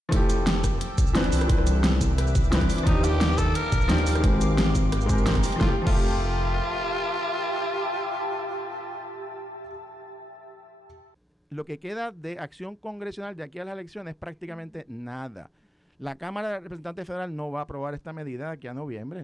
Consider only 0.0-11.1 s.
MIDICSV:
0, 0, Header, 1, 6, 480
1, 0, Start_track
1, 0, Tempo, 342857
1, 174, Time_signature, 4, 2, 24, 8
1, 15603, End_track
2, 0, Start_track
2, 0, Title_t, "Ambient pad"
2, 0, Program_c, 0, 92
2, 170, Note_on_c, 0, 69, 79
2, 172, Note_on_c, 0, 79, 72
2, 173, Note_on_c, 0, 88, 87
2, 1835, Note_off_c, 0, 69, 0
2, 1836, Note_off_c, 0, 79, 0
2, 1836, Note_off_c, 0, 88, 0
2, 1852, Note_on_c, 0, 71, 80
2, 1852, Note_on_c, 0, 76, 75
2, 1852, Note_on_c, 0, 86, 86
2, 3991, Note_off_c, 0, 71, 0
2, 3991, Note_off_c, 0, 76, 0
2, 4013, Note_on_c, 0, 67, 80
2, 4015, Note_on_c, 0, 77, 73
2, 5892, Note_off_c, 0, 86, 0
2, 5914, Note_off_c, 0, 67, 0
2, 5915, Note_off_c, 0, 77, 0
2, 5936, Note_on_c, 0, 70, 81
2, 5936, Note_on_c, 0, 79, 72
2, 5938, Note_on_c, 0, 84, 88
2, 7835, Note_off_c, 0, 70, 0
2, 7835, Note_off_c, 0, 79, 0
2, 7836, Note_off_c, 0, 84, 0
2, 7855, Note_on_c, 0, 67, 83
2, 7857, Note_on_c, 0, 76, 75
2, 7857, Note_on_c, 0, 81, 91
2, 12758, Note_off_c, 0, 67, 0
2, 12759, Note_off_c, 0, 76, 0
2, 12759, Note_off_c, 0, 81, 0
2, 15603, End_track
3, 0, Start_track
3, 0, Title_t, "Tenor saxophone"
3, 0, Program_c, 1, 66
3, 4014, Note_on_c, 1, 63, 93
3, 4255, Note_on_c, 1, 67, 103
3, 4276, Note_off_c, 1, 63, 0
3, 4735, Note_on_c, 1, 69, 107
3, 4756, Note_off_c, 1, 67, 0
3, 4972, Note_on_c, 1, 70, 112
3, 4993, Note_off_c, 1, 69, 0
3, 5932, Note_off_c, 1, 70, 0
3, 7852, Note_on_c, 1, 65, 85
3, 7989, Note_off_c, 1, 65, 0
3, 8213, Note_on_c, 1, 65, 102
3, 12756, Note_off_c, 1, 65, 0
3, 15603, End_track
4, 0, Start_track
4, 0, Title_t, "Felt piano"
4, 0, Program_c, 2, 0
4, 122, Note_on_c, 2, 53, 93
4, 154, Note_on_c, 2, 57, 90
4, 187, Note_on_c, 2, 64, 90
4, 221, Note_on_c, 2, 67, 105
4, 425, Control_c, 2, 64, 127
4, 1560, Note_off_c, 2, 53, 0
4, 1576, Note_off_c, 2, 57, 0
4, 1588, Note_on_c, 2, 52, 94
4, 1592, Note_off_c, 2, 64, 0
4, 1604, Note_on_c, 2, 60, 83
4, 1609, Note_off_c, 2, 67, 0
4, 1620, Note_on_c, 2, 62, 86
4, 1635, Note_on_c, 2, 71, 106
4, 1874, Control_c, 2, 64, 0
4, 2022, Note_off_c, 2, 52, 0
4, 2043, Note_on_c, 2, 52, 82
4, 2055, Note_off_c, 2, 60, 0
4, 2068, Note_off_c, 2, 62, 0
4, 2076, Note_off_c, 2, 71, 0
4, 2076, Note_on_c, 2, 60, 73
4, 2109, Note_on_c, 2, 62, 73
4, 2119, Control_c, 2, 64, 127
4, 2142, Note_on_c, 2, 71, 90
4, 3480, Note_off_c, 2, 52, 0
4, 3496, Note_off_c, 2, 60, 0
4, 3511, Note_on_c, 2, 52, 75
4, 3513, Note_off_c, 2, 62, 0
4, 3527, Note_on_c, 2, 60, 71
4, 3529, Note_off_c, 2, 71, 0
4, 3543, Note_on_c, 2, 62, 68
4, 3559, Note_on_c, 2, 71, 85
4, 3965, Note_on_c, 2, 53, 97
4, 3974, Note_off_c, 2, 52, 0
4, 3976, Note_off_c, 2, 62, 0
4, 3982, Note_off_c, 2, 60, 0
4, 3997, Note_on_c, 2, 62, 92
4, 3998, Note_off_c, 2, 71, 0
4, 4030, Note_on_c, 2, 63, 93
4, 4033, Control_c, 2, 64, 0
4, 4062, Note_on_c, 2, 67, 104
4, 4266, Control_c, 2, 64, 127
4, 5401, Note_off_c, 2, 53, 0
4, 5417, Note_off_c, 2, 62, 0
4, 5427, Note_on_c, 2, 53, 97
4, 5433, Note_off_c, 2, 63, 0
4, 5444, Note_on_c, 2, 62, 89
4, 5450, Note_off_c, 2, 67, 0
4, 5460, Note_on_c, 2, 63, 86
4, 5477, Note_on_c, 2, 67, 109
4, 5885, Note_on_c, 2, 56, 83
4, 5892, Note_off_c, 2, 53, 0
4, 5900, Note_off_c, 2, 62, 0
4, 5908, Note_off_c, 2, 63, 0
4, 5917, Note_off_c, 2, 67, 0
4, 5917, Note_on_c, 2, 60, 76
4, 5950, Note_on_c, 2, 67, 76
4, 5952, Control_c, 2, 64, 0
4, 5983, Note_on_c, 2, 70, 88
4, 6155, Control_c, 2, 64, 127
4, 7062, Note_off_c, 2, 56, 0
4, 7083, Note_on_c, 2, 56, 89
4, 7095, Note_off_c, 2, 60, 0
4, 7116, Note_on_c, 2, 60, 82
4, 7118, Note_off_c, 2, 67, 0
4, 7134, Note_off_c, 2, 70, 0
4, 7148, Note_on_c, 2, 67, 85
4, 7181, Note_on_c, 2, 70, 96
4, 7779, Note_on_c, 2, 53, 84
4, 7800, Note_off_c, 2, 56, 0
4, 7816, Note_off_c, 2, 60, 0
4, 7828, Note_on_c, 2, 57, 77
4, 7832, Note_off_c, 2, 67, 0
4, 7849, Note_off_c, 2, 70, 0
4, 7872, Control_c, 2, 64, 0
4, 7877, Note_on_c, 2, 64, 79
4, 7926, Note_on_c, 2, 67, 95
4, 7949, Note_off_c, 2, 53, 0
4, 7976, Note_off_c, 2, 57, 0
4, 8002, Note_off_c, 2, 64, 0
4, 8028, Note_off_c, 2, 67, 0
4, 8142, Note_on_c, 2, 53, 89
4, 8149, Control_c, 2, 64, 127
4, 8191, Note_on_c, 2, 57, 81
4, 8240, Note_on_c, 2, 76, 78
4, 8289, Note_on_c, 2, 67, 94
4, 13429, Note_off_c, 2, 53, 0
4, 13478, Note_off_c, 2, 57, 0
4, 13527, Note_off_c, 2, 76, 0
4, 13575, Note_off_c, 2, 67, 0
4, 15208, Control_c, 2, 64, 0
4, 15603, End_track
5, 0, Start_track
5, 0, Title_t, "Detuned saw bass"
5, 0, Program_c, 3, 39
5, 172, Note_on_c, 3, 29, 104
5, 1114, Note_off_c, 3, 29, 0
5, 1373, Note_on_c, 3, 36, 82
5, 1590, Note_off_c, 3, 36, 0
5, 1613, Note_on_c, 3, 29, 83
5, 1830, Note_off_c, 3, 29, 0
5, 1854, Note_on_c, 3, 36, 82
5, 2070, Note_off_c, 3, 36, 0
5, 2093, Note_on_c, 3, 36, 104
5, 2794, Note_off_c, 3, 36, 0
5, 2815, Note_on_c, 3, 36, 103
5, 3755, Note_off_c, 3, 36, 0
5, 4014, Note_on_c, 3, 39, 100
5, 4955, Note_off_c, 3, 39, 0
5, 5213, Note_on_c, 3, 34, 89
5, 5430, Note_off_c, 3, 34, 0
5, 5452, Note_on_c, 3, 39, 83
5, 5669, Note_off_c, 3, 39, 0
5, 5692, Note_on_c, 3, 39, 88
5, 5909, Note_off_c, 3, 39, 0
5, 5932, Note_on_c, 3, 32, 102
5, 6634, Note_off_c, 3, 32, 0
5, 6653, Note_on_c, 3, 32, 104
5, 7594, Note_off_c, 3, 32, 0
5, 7853, Note_on_c, 3, 29, 102
5, 7989, Note_off_c, 3, 29, 0
5, 8215, Note_on_c, 3, 29, 95
5, 9237, Note_off_c, 3, 29, 0
5, 15603, End_track
6, 0, Start_track
6, 0, Title_t, "Drums"
6, 172, Note_on_c, 9, 36, 122
6, 173, Note_on_c, 9, 42, 97
6, 312, Note_off_c, 9, 36, 0
6, 313, Note_off_c, 9, 42, 0
6, 414, Note_on_c, 9, 42, 68
6, 414, Note_on_c, 9, 82, 60
6, 554, Note_off_c, 9, 42, 0
6, 554, Note_off_c, 9, 82, 0
6, 654, Note_on_c, 9, 38, 119
6, 654, Note_on_c, 9, 42, 94
6, 794, Note_off_c, 9, 38, 0
6, 794, Note_off_c, 9, 42, 0
6, 893, Note_on_c, 9, 36, 66
6, 895, Note_on_c, 9, 37, 51
6, 895, Note_on_c, 9, 42, 72
6, 895, Note_on_c, 9, 82, 61
6, 1033, Note_off_c, 9, 36, 0
6, 1035, Note_off_c, 9, 37, 0
6, 1035, Note_off_c, 9, 42, 0
6, 1035, Note_off_c, 9, 82, 0
6, 1134, Note_on_c, 9, 42, 94
6, 1274, Note_off_c, 9, 42, 0
6, 1373, Note_on_c, 9, 36, 108
6, 1376, Note_on_c, 9, 42, 69
6, 1376, Note_on_c, 9, 82, 59
6, 1498, Note_off_c, 9, 82, 0
6, 1498, Note_on_c, 9, 82, 28
6, 1513, Note_off_c, 9, 36, 0
6, 1516, Note_off_c, 9, 42, 0
6, 1615, Note_on_c, 9, 38, 118
6, 1615, Note_on_c, 9, 42, 92
6, 1638, Note_off_c, 9, 82, 0
6, 1737, Note_off_c, 9, 42, 0
6, 1737, Note_on_c, 9, 42, 38
6, 1755, Note_off_c, 9, 38, 0
6, 1854, Note_on_c, 9, 46, 75
6, 1854, Note_on_c, 9, 82, 61
6, 1877, Note_off_c, 9, 42, 0
6, 1977, Note_on_c, 9, 37, 59
6, 1977, Note_on_c, 9, 42, 39
6, 1994, Note_off_c, 9, 46, 0
6, 1994, Note_off_c, 9, 82, 0
6, 2093, Note_off_c, 9, 42, 0
6, 2093, Note_on_c, 9, 42, 94
6, 2094, Note_on_c, 9, 36, 127
6, 2117, Note_off_c, 9, 37, 0
6, 2217, Note_on_c, 9, 37, 58
6, 2233, Note_off_c, 9, 42, 0
6, 2234, Note_off_c, 9, 36, 0
6, 2333, Note_on_c, 9, 42, 68
6, 2333, Note_on_c, 9, 82, 57
6, 2357, Note_off_c, 9, 37, 0
6, 2473, Note_off_c, 9, 42, 0
6, 2473, Note_off_c, 9, 82, 0
6, 2573, Note_on_c, 9, 38, 125
6, 2573, Note_on_c, 9, 42, 93
6, 2713, Note_off_c, 9, 38, 0
6, 2713, Note_off_c, 9, 42, 0
6, 2814, Note_on_c, 9, 36, 67
6, 2817, Note_on_c, 9, 42, 69
6, 2817, Note_on_c, 9, 82, 60
6, 2954, Note_off_c, 9, 36, 0
6, 2957, Note_off_c, 9, 42, 0
6, 2957, Note_off_c, 9, 82, 0
6, 3057, Note_on_c, 9, 37, 57
6, 3057, Note_on_c, 9, 42, 91
6, 3180, Note_on_c, 9, 82, 27
6, 3197, Note_off_c, 9, 37, 0
6, 3197, Note_off_c, 9, 42, 0
6, 3294, Note_on_c, 9, 36, 111
6, 3296, Note_off_c, 9, 82, 0
6, 3296, Note_on_c, 9, 42, 67
6, 3296, Note_on_c, 9, 82, 56
6, 3420, Note_off_c, 9, 82, 0
6, 3420, Note_on_c, 9, 82, 28
6, 3434, Note_off_c, 9, 36, 0
6, 3436, Note_off_c, 9, 42, 0
6, 3536, Note_on_c, 9, 38, 122
6, 3536, Note_on_c, 9, 42, 94
6, 3560, Note_off_c, 9, 82, 0
6, 3657, Note_on_c, 9, 36, 65
6, 3659, Note_off_c, 9, 42, 0
6, 3659, Note_on_c, 9, 37, 37
6, 3659, Note_on_c, 9, 42, 39
6, 3676, Note_off_c, 9, 38, 0
6, 3775, Note_on_c, 9, 46, 80
6, 3775, Note_on_c, 9, 82, 58
6, 3797, Note_off_c, 9, 36, 0
6, 3799, Note_off_c, 9, 37, 0
6, 3799, Note_off_c, 9, 42, 0
6, 3896, Note_on_c, 9, 42, 39
6, 3915, Note_off_c, 9, 46, 0
6, 3915, Note_off_c, 9, 82, 0
6, 4014, Note_off_c, 9, 42, 0
6, 4014, Note_on_c, 9, 36, 127
6, 4014, Note_on_c, 9, 42, 94
6, 4154, Note_off_c, 9, 36, 0
6, 4154, Note_off_c, 9, 42, 0
6, 4254, Note_on_c, 9, 42, 64
6, 4254, Note_on_c, 9, 82, 56
6, 4394, Note_off_c, 9, 42, 0
6, 4394, Note_off_c, 9, 82, 0
6, 4495, Note_on_c, 9, 38, 123
6, 4495, Note_on_c, 9, 42, 89
6, 4635, Note_off_c, 9, 38, 0
6, 4635, Note_off_c, 9, 42, 0
6, 4734, Note_on_c, 9, 36, 67
6, 4734, Note_on_c, 9, 37, 50
6, 4734, Note_on_c, 9, 42, 66
6, 4734, Note_on_c, 9, 82, 58
6, 4874, Note_off_c, 9, 36, 0
6, 4874, Note_off_c, 9, 37, 0
6, 4874, Note_off_c, 9, 42, 0
6, 4874, Note_off_c, 9, 82, 0
6, 4974, Note_on_c, 9, 42, 87
6, 5114, Note_off_c, 9, 42, 0
6, 5213, Note_on_c, 9, 36, 112
6, 5213, Note_on_c, 9, 42, 64
6, 5213, Note_on_c, 9, 82, 57
6, 5336, Note_off_c, 9, 82, 0
6, 5336, Note_on_c, 9, 82, 26
6, 5353, Note_off_c, 9, 36, 0
6, 5353, Note_off_c, 9, 42, 0
6, 5452, Note_on_c, 9, 38, 126
6, 5452, Note_on_c, 9, 42, 92
6, 5476, Note_off_c, 9, 82, 0
6, 5576, Note_off_c, 9, 42, 0
6, 5576, Note_on_c, 9, 42, 36
6, 5592, Note_off_c, 9, 38, 0
6, 5694, Note_on_c, 9, 46, 83
6, 5694, Note_on_c, 9, 82, 60
6, 5716, Note_off_c, 9, 42, 0
6, 5817, Note_on_c, 9, 37, 58
6, 5817, Note_on_c, 9, 42, 36
6, 5834, Note_off_c, 9, 46, 0
6, 5834, Note_off_c, 9, 82, 0
6, 5933, Note_off_c, 9, 42, 0
6, 5933, Note_on_c, 9, 36, 127
6, 5933, Note_on_c, 9, 42, 93
6, 5957, Note_off_c, 9, 37, 0
6, 6058, Note_on_c, 9, 37, 54
6, 6073, Note_off_c, 9, 36, 0
6, 6073, Note_off_c, 9, 42, 0
6, 6175, Note_on_c, 9, 42, 66
6, 6175, Note_on_c, 9, 82, 59
6, 6198, Note_off_c, 9, 37, 0
6, 6315, Note_off_c, 9, 42, 0
6, 6315, Note_off_c, 9, 82, 0
6, 6415, Note_on_c, 9, 38, 119
6, 6415, Note_on_c, 9, 42, 88
6, 6555, Note_off_c, 9, 38, 0
6, 6555, Note_off_c, 9, 42, 0
6, 6653, Note_on_c, 9, 36, 69
6, 6653, Note_on_c, 9, 42, 64
6, 6653, Note_on_c, 9, 82, 59
6, 6793, Note_off_c, 9, 36, 0
6, 6793, Note_off_c, 9, 42, 0
6, 6793, Note_off_c, 9, 82, 0
6, 6893, Note_on_c, 9, 37, 53
6, 6893, Note_on_c, 9, 42, 88
6, 7016, Note_on_c, 9, 82, 26
6, 7033, Note_off_c, 9, 37, 0
6, 7033, Note_off_c, 9, 42, 0
6, 7132, Note_off_c, 9, 82, 0
6, 7132, Note_on_c, 9, 42, 63
6, 7132, Note_on_c, 9, 82, 57
6, 7133, Note_on_c, 9, 36, 109
6, 7255, Note_off_c, 9, 82, 0
6, 7255, Note_on_c, 9, 82, 27
6, 7272, Note_off_c, 9, 42, 0
6, 7273, Note_off_c, 9, 36, 0
6, 7371, Note_on_c, 9, 38, 123
6, 7371, Note_on_c, 9, 42, 87
6, 7395, Note_off_c, 9, 82, 0
6, 7494, Note_off_c, 9, 42, 0
6, 7494, Note_on_c, 9, 37, 36
6, 7494, Note_on_c, 9, 42, 35
6, 7496, Note_on_c, 9, 36, 65
6, 7511, Note_off_c, 9, 38, 0
6, 7610, Note_on_c, 9, 46, 83
6, 7610, Note_on_c, 9, 82, 58
6, 7634, Note_off_c, 9, 37, 0
6, 7634, Note_off_c, 9, 42, 0
6, 7636, Note_off_c, 9, 36, 0
6, 7733, Note_on_c, 9, 42, 36
6, 7750, Note_off_c, 9, 46, 0
6, 7750, Note_off_c, 9, 82, 0
6, 7850, Note_on_c, 9, 38, 86
6, 7852, Note_on_c, 9, 36, 119
6, 7873, Note_off_c, 9, 42, 0
6, 7990, Note_off_c, 9, 38, 0
6, 7992, Note_off_c, 9, 36, 0
6, 8215, Note_on_c, 9, 36, 117
6, 8215, Note_on_c, 9, 49, 87
6, 8355, Note_off_c, 9, 36, 0
6, 8355, Note_off_c, 9, 49, 0
6, 15603, End_track
0, 0, End_of_file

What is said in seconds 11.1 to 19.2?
lo que queda de acción congresional de aquí a las elecciones es prácticamente nada. La Cámara de Representantes Federal no va a aprobar esta medida de aquí a noviembre,